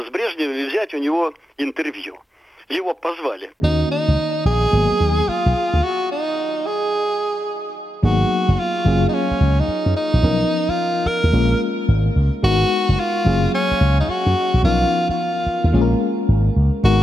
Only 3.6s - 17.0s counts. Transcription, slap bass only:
3.63 3.82 D#2 loud
4.08 4.15 C#2 medium
4.45 4.65 A#1 medium
4.73 4.86 G#1 loud
5.00 5.20 D#2 medium
5.28 muted slap bass stroke soft
5.46 5.53 B1 medium
5.73 5.80 D2 medium
8.03 8.23 G#1 loud
8.48 8.55 F#1 loud
8.86 9.05 F#1 loud
9.31 muted slap bass stroke medium
9.41 9.60 C#2 loud
9.68 muted slap bass stroke soft
9.86 9.93 F#2 medium
10.14 10.20 A#1 medium
10.23 10.43 B1 loud
10.69 muted slap bass stroke soft
11.06 muted slap bass stroke medium
11.24 11.30 D#2 medium
11.33 11.53 A#1 loud
11.88 12.08 G#1 medium
12.16 12.29 C#2 medium
12.43 12.63 G#1 loud
12.89 12.96 F#1 medium
13.26 13.46 F#1 loud
13.71 muted slap bass stroke medium
13.81 14.01 C#2 loud
14.08 muted slap bass stroke soft
14.26 14.33 F#2 loud
14.54 14.61 A#1 medium
14.64 14.83 B1 loud
15.09 muted slap bass stroke medium
15.46 muted slap bass stroke soft
15.64 15.71 D#2 medium
15.74 15.93 A#1 loud
16.29 16.48 G#1 medium
16.56 16.69 C#2 medium
16.84 17.02 G#1 loud

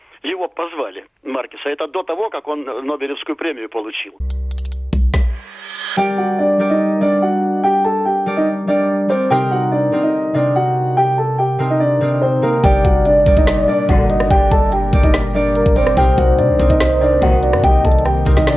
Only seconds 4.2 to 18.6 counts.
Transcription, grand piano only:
5.97 6.16 G4 medium
5.97 6.15 G5 loud
6.18 6.37 F#4 medium
6.18 6.36 F#5 medium
6.39 6.69 D4 medium
6.39 6.68 D5 medium
6.70 7.00 D#4 medium
6.70 6.99 D#5 medium
7.01 7.20 D4 medium
7.01 7.20 D5 medium
7.22 7.62 F#4 medium
7.22 7.61 F#5 medium
7.64 7.82 G4 medium
7.64 7.82 G5 loud
7.84 8.03 A4 medium
7.84 8.03 A5 medium
8.05 8.35 G4 medium
8.05 8.35 G5 medium
8.37 8.46 D#4 medium
8.37 8.46 D#5 medium
8.68 9.08 D4 medium
8.68 9.07 D5 medium
9.10 9.28 C4 medium
9.10 9.28 C5 medium
9.31 9.49 G4 medium
9.31 9.49 G5 loud
9.51 9.70 F#4 medium
9.51 9.70 F#5 medium
9.72 10.02 D4 medium
9.72 10.01 D5 medium
10.03 10.33 D#4 medium
10.03 10.33 D#5 medium
10.35 10.53 D4 medium
10.35 10.53 D5 medium
10.56 10.95 F#4 medium
10.56 10.95 F#5 medium
10.97 11.16 G4 medium
10.97 11.15 G5 loud
11.18 11.37 A4 medium
11.18 11.36 A5 medium
11.39 11.68 G4 medium
11.39 11.68 G5 medium
11.70 11.80 D#4 medium
11.70 11.79 D#5 medium
11.80 12.20 D4 medium
11.80 12.19 D5 medium
12.22 12.41 C4 medium
12.22 12.40 C5 medium
12.43 12.62 A#3 medium
12.43 12.61 A#4 medium
12.64 12.82 G4 medium
12.64 12.82 G5 loud
12.84 13.03 F#4 medium
12.84 13.03 F#5 medium
13.06 13.35 D4 medium
13.06 13.35 D5 medium
13.37 13.66 D#4 medium
13.37 13.66 D#5 medium
13.68 13.87 D4 medium
13.68 13.86 D5 medium
13.89 14.29 F#4 medium
13.89 14.28 F#5 medium
14.30 14.49 G4 medium
14.30 14.49 G5 loud
14.51 14.70 A4 medium
14.51 14.70 A5 medium
14.72 15.02 G4 medium
14.72 15.02 G5 medium
15.04 15.13 D#4 medium
15.04 15.13 D#5 medium
15.35 15.74 D4 medium
15.35 15.74 D5 medium
15.76 15.95 C4 medium
15.76 15.95 C5 medium
15.97 16.16 G4 medium
15.97 16.16 G5 loud
16.18 16.37 F#4 medium
16.18 16.36 F#5 medium
16.39 16.68 D4 medium
16.39 16.68 D5 medium
16.70 17.00 D#4 medium
16.70 16.99 D#5 medium
17.01 17.20 D4 medium
17.01 17.20 D5 medium
17.23 17.62 F#4 medium
17.23 17.62 F#5 medium
17.64 17.83 G4 medium
17.64 17.82 G5 loud
17.85 18.03 A4 medium
17.85 18.03 A5 medium
18.05 18.35 G4 medium
18.05 18.35 G5 medium
18.37 18.46 D#4 medium
18.37 18.46 D#5 medium
18.47 18.56 D4 medium
18.47 18.56 D5 medium

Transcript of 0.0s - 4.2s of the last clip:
его позвали, Маркиса. Это до того, как он Нобелевскую премию получил.